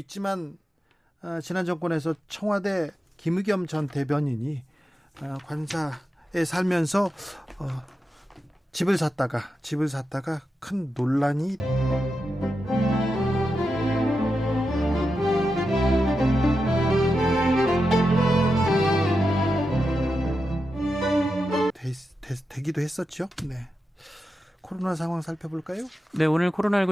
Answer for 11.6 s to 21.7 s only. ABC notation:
X:1
M:2/4
L:1/16
Q:1/4=119
K:C
V:1 name="Violin section"
c4 z4 | g e g e G B G B | A c A c A c A c | d f d f g f g f |
e g e g e g e g | g4 c4- | c4 d4 | e4 f4 |
e6 z2 | [K:G] z2 b z3 c' z |]
V:2 name="Violin section"
z2 [Ec]2 z2 [Ec]2 | C2 E2 G3 F | E3 D C4 | D2 F2 G3 F |
E3 D C2 D2 | E2 G2 A3 G | F2 A2 B3 A | G3 F E3 D |
C4 z4 | [K:G] d6 a2 |]
V:3 name="Viola section"
z2 [G,C]2 z2 [G,C]2 | A,4 G,4 | C4 A,2 E,2 | F,8 |
G,4 A,4 | G,4 C4 | A,8 | E,4 G,4 |
E,6 z2 | [K:G] z2 [DB] z3 [DA] z |]
V:4 name="Cello section" clef=bass
C,4 G,,4 | C,,4 E,,4 | A,,4 A,,4 | D,,4 G,,4 |
C,4 C,4 | E,,8 | F,,8 | G,,8 |
C,4 D,2 E,2 | [K:G] D6 A2 |]
V:5 name="Double bass section" clef=bass
C,,4 G,,,4 | C,,4 E,,,4 | A,,,4 A,,,4 | D,,4 G,,,4 |
C,,4 C,,4 | E,,,8 | F,,,8 | G,,,8 |
C,,6 z2 | [K:G] G,,4 F,,4 |]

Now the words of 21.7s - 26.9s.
되, 되, 기도 했었죠. 네. 코로나 상황 살펴볼까요? 네, 오늘 코로나19